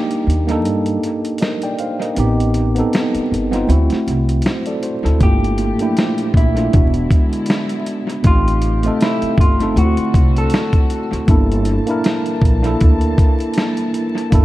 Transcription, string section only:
5.20 A#2 F3 G4
6.73 D3 G#3 E4
8.25 C3 A3 G4
9.77 D3 C4 F#4
11.28 E3 A#3 A5

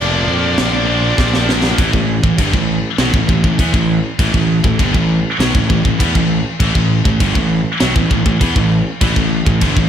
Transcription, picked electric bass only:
0.00 F1
0.28 F2
0.58 A#1
1.18 A#1
1.79 A1
1.94 A1
2.24 A1
2.39 G1
2.53 A1
2.99 B1
3.14 A1
3.29 A1
3.44 A1
3.59 E2
3.74 A1
4.19 A1
4.34 A1
4.65 A1
4.79 G1
4.94 A1
5.40 B1
5.55 A1
5.70 A1
5.85 A1
6.01 E2
6.16 A1
6.60 A1
6.75 A1
7.05 A1
7.21 G1
7.36 A1
7.82 B1
7.96 A1
8.11 A1
8.26 A1
8.41 E2
8.56 A1
9.02 A1
9.16 A1
9.47 A1
9.62 G1
9.77 A1

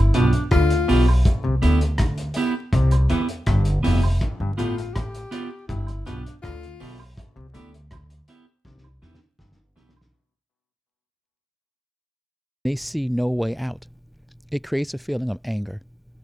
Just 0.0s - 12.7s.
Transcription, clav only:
0.15 B2
0.52 D3
0.88 B2
1.44 C3
1.62 D3
2.73 C3
3.10 E3
3.47 G2
3.84 F2
4.41 G2
4.59 A2
5.69 G2
6.06 B2
6.43 D3
6.80 B2
7.36 C3
7.54 D3
8.65 C3
9.02 E3
9.39 G2
9.76 B2

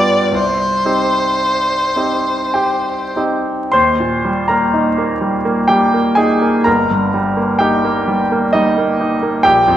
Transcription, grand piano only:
Already playing: G2 B3 F4 G4
0.32 C2
0.85 C4 D#4 G4
1.96 C4 D#4 G4
2.54 G4 G5
3.16 C4 D#4 G4
3.72 D#2 C5 C6
4.00 A#2
4.25 G3
4.48 A#3 A#4 A#5
4.74 D#4
4.98 A#3
5.21 G3
5.45 A#3
5.68 G3 G4 G5
5.94 A#3
6.15 D#4 G#4 G#5
6.42 A#3
6.64 G1 A#4 A#5
6.91 G2
7.14 G3
7.37 A#3
7.59 D#4 G4 G5
7.84 A#3
8.08 G3
8.32 A#3
8.53 G3 D#4 D#5
8.78 A#3
9.01 D#4
9.23 A#3
9.43 A#1 G4 G5
9.68 F2

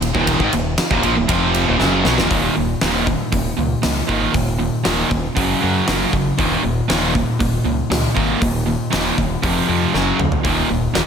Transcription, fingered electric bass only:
Already playing: D#1
0.15 D#1
0.40 G#1
0.53 D#1
0.91 D#1
1.05 A#1
1.17 D#1
1.29 F1
1.68 D#1
1.81 F#1
2.06 B1
2.19 D#1
2.31 D#1
2.57 D#1
2.82 D#1
3.33 D#1
3.57 C#2
3.84 C#2
4.09 G#1
4.34 D#1
4.86 D#1
5.11 D#1
5.37 F#1
5.63 F#2
5.88 F#1
6.13 F#1
6.39 D#1
6.64 D#1
6.90 D#1
7.40 D#1
7.65 C#2
7.91 C#2
8.16 G#1
8.42 D#1
8.93 D#1
9.18 D#1
9.43 F1
9.69 F2
9.94 F#1
10.19 D2
10.45 D#1
10.69 D#1
10.95 D#1

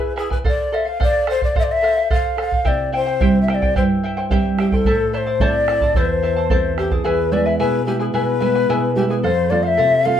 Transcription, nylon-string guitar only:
2.65 C3
3.20 G3 C4 E4
3.76 G2
4.30 G3 C4 E4
4.85 A2
5.39 A3 C4 E4
5.95 E2
6.49 A3 C4 E4
7.04 E2
7.31 G#3 B3 E4
7.60 B2
7.87 G#3 B3 E4
8.13 B2
8.40 G#3 B3 E4
8.69 B2
8.96 G#3 B3 E4
9.23 F2
9.51 A3 C4 F4
9.79 C3
10.06 A3 C4 F4

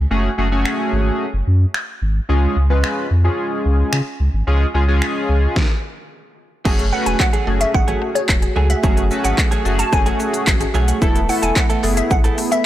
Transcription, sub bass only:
0.11 F#1
0.38 F#1
0.93 G#1
1.33 F#1
1.47 F#2
2.02 G#1
2.29 C#2
2.56 C#2
3.11 F2
3.65 C#2
3.93 C#3
4.20 C#2
4.34 G#1
4.47 C#2
4.74 C#2
5.29 C#2
6.65 F#1
7.06 E1
7.47 F#1
7.74 G#1
8.29 E1
8.56 C#2
8.84 F#1
9.24 G#1
9.65 F#1
9.93 F#1
10.47 G#1
10.74 B1
11.02 E1
11.43 E1
11.84 F#1
12.11 A1

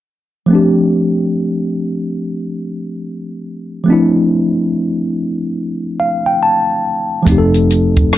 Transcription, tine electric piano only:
0.46 F3 A3
0.51 C4 D4
0.55 G4
3.84 F3 A3
3.88 C4 D4
3.92 E4
6.00 F5
6.26 G5
6.43 A5
7.23 F3 A3
7.27 C4 D#4
7.32 G4
7.38 A4

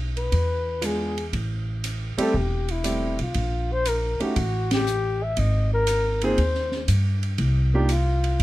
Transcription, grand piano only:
0.81 G#3 B3 D4 F4
2.18 G3 A3 C4 E4 G4
2.84 G3 A3 C4 E4 G4
4.20 A3 C#4 D#4 E4 G4
6.23 A#3 C4 D#4 F4 G#4
7.74 A#3 D4 D#4 F4 G4

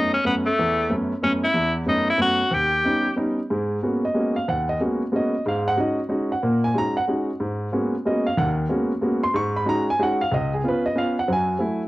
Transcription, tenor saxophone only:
Already playing: D#4
0.14 C#4
0.26 B3
0.46 A3
1.24 C#4
1.44 E4
1.89 D#4
2.10 E4
2.22 F#4
2.54 G4

